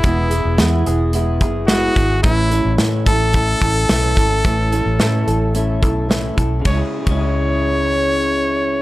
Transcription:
<<
  \new Staff \with { instrumentName = "Trumpet" } { \time 4/4 \key cis \minor \tempo 4 = 109 e'4. r4. fis'4 | e'4 r8 a'2~ a'8~ | a'2. r4 | cis''16 r8 cis''2.~ cis''16 | }
  \new Staff \with { instrumentName = "Clean electric guitar" } { \time 4/4 \key cis \minor <e b e' gis'>8 b8 e'8 gis'8 e'8 gis'8 e'8 gis'8 | a,8 cis'8 e'8 a'8 e'8 a'8 e'8 a'8 | a,8 cis'8 e'8 a'8 e'8 a'8 e'8 a'8 | <cis gis cis' e' gis'>16 r8 <cis gis cis' e' gis'>2.~ <cis gis cis' e' gis'>16 | }
  \new Staff \with { instrumentName = "Steel-string acoustic guitar" } { \time 4/4 \key cis \minor <e gis b e' gis'>8 <b e' gis'>8 <e gis b e' gis'>8 <b e' gis'>8 <gis b e' gis'>8 <b e' gis'>8 <e gis b e' gis'>8 <b e' gis'>8 | <a, e a cis' e' a'>8 <a cis' e' a'>8 <a, e a cis' e' a'>8 <a cis' e' a'>8 <a cis' e' a'>8 <a cis' e' a'>8 <a, e a cis' e' a'>8 <a cis' e' a'>8 | <a, e a cis' e' a'>8 <a cis' e' a'>8 <a, e a cis' e' a'>8 <a cis' e' a'>8 <a cis' e' a'>8 <a cis' e' a'>8 <a, e a cis' e' a'>8 <a cis' e' a'>8 | <cis gis cis' e' gis'>16 r8 <cis gis cis' e' gis'>2.~ <cis gis cis' e' gis'>16 | }
  \new Staff \with { instrumentName = "Fingered electric bass" } { \clef bass \time 4/4 \key cis \minor e,,8. e,,16 e,8 e,,4 fis,,4 gis,,8 | a,,8. a,,16 a,8 a,,4 a,,8 b,,8 gis,,8 | a,,8. a,,16 a,8 a,,4 b,,4 b,,8 | cis,16 r8 cis,2.~ cis,16 | }
  \new DrumStaff \with { instrumentName = "Drums" } \drummode { \time 4/4 <hh bd>8 hh8 <hh sn>8 hh8 hh8 <hh bd>8 <hh sn>8 <hh bd>8 | <hh bd>8 hh8 <hh sn>8 <hh bd>8 <hh bd>8 <hh bd>8 <hh sn>8 <hh bd>8 | <hh bd>8 hh8 <hh sn>8 hh8 hh8 <hh bd>8 <hh sn>8 <hh bd>8 | <bd cymr>8. <bd cymr>16 r4 r4 r4 | }
>>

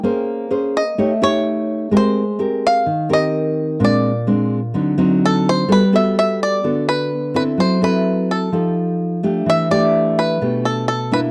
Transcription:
<<
  \new Staff \with { instrumentName = "Five-string banjo" } { \time 4/4 \key bes \mixolydian \tempo 4 = 127 g''8 r4 ees''4 cis''4. | c''4 r8 f''4 ees''4. | d''4 r2 a'8 c''8 | \key g \major b'8 e''8 e''8 d''4 b'4 b'8 |
c''8 b'4 a'4 r4. | e''8 d''4 b'4 a'8 a'8 b'8 | }
  \new Staff \with { instrumentName = "Nylon-string guitar" } { \time 4/4 \key bes \mixolydian << { <des' aes' c''>4 <des' aes' c''>8 r8 <dis' g' cis''>8 <dis' g' cis''>4. | <c' g' bes'>8 r8 <c' g' bes'>4 r8 <c' g' bes'>4. | <aes c' d'>8 r8 <aes c' d'>8 r8 <fis c' ees'>8 <fis c' ees'>4. | \key g \major <b fis' a'>8 <b fis' a'>4. <b fis' a'>4 r8 <c' e' a'>8~ |
<c' e' a'>8 <c' e' a'>4. <ees' g' a'>4. <a d' g'>8~ | <a d' g'>8 <a d' g'>4. <a d' g'>4 r8 <bes d' e'>8 | } \\ { bes2 a2 | aes2 ees2 | bes,2 d2 | g2 d2 |
fis2 f2 | e2 b,2 | } >> }
>>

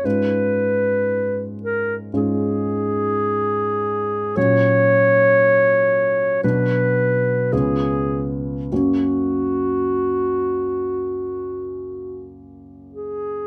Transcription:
<<
  \new Staff \with { instrumentName = "Clarinet" } { \time 4/4 \key fis \major \tempo 4 = 54 b'4. ais'8 gis'2 | cis''2 b'4 gis'8. r16 | fis'2. r8 gis'8 | }
  \new Staff \with { instrumentName = "Grand piano" } { \time 4/4 \key fis \major <gis, gis cis' eis'>2 <gis, gis cis' eis'>2 | <ais, fis cis' fis'>2 <b, fis d' fis'>4 <cis, b cis' eis'>4 | <fis, ais cis' fis'>1 | }
>>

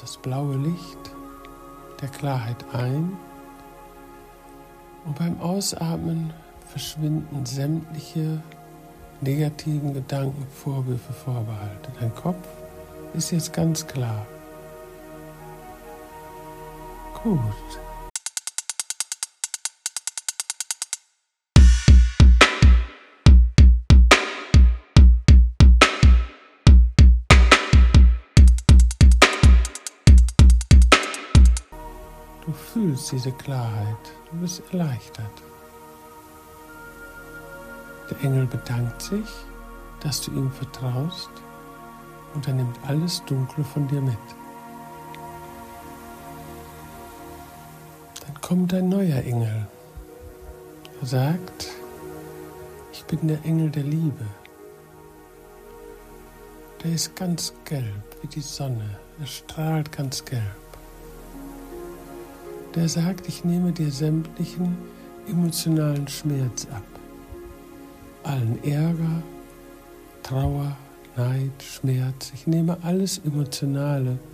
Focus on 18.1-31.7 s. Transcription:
\new DrumStaff \with { instrumentName = "Drums" } \drummode { \time 4/4 \tempo 4 = 141 hh16 hh16 hh16 hh16 hh16 hh16 hh16 hh16 hh16 hh16 hh8 hh16 hh16 hh8 | hh16 hh16 hh16 hh16 hh16 hh16 hh16 hh16 hh16 hh16 hh8 r4 | <cymc bd>8. bd16 r8 bd8 <hc sn>8 bd8 r4 | bd8. bd16 r8 bd8 <hc sn>4 bd4 |
bd8. bd16 r8 bd8 <hc sn>8 bd8 r4 | bd8. bd16 r8 <hc bd sn>8 <hc sn>8 bd8 bd4 | <hh bd>16 hh16 hh16 <hh bd>16 hh16 hh16 <hh bd>16 hh16 <hc hh sn>16 hh16 <hh bd>8 hh16 hh16 hh8 | <hh bd>16 hh16 hh16 <hh bd>16 hh16 hh16 <hh bd>16 hh16 <hc hh sn>16 hh16 hh8 <hh bd>16 hh16 hh8 | }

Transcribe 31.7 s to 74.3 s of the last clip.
Du fühlst diese Klarheit. Du bist erleichtert. Der Engel bedankt sich, dass du ihm vertraust und er nimmt alles Dunkle von dir mit. Dann kommt ein neuer Engel. Er sagt, ich bin der Engel der Liebe. Der ist ganz gelb wie die Sonne. Er strahlt ganz gelb. Der sagt, ich nehme dir sämtlichen emotionalen Schmerz ab allen Ärger, Trauer, Neid, Schmerz. Ich nehme alles Emotionale,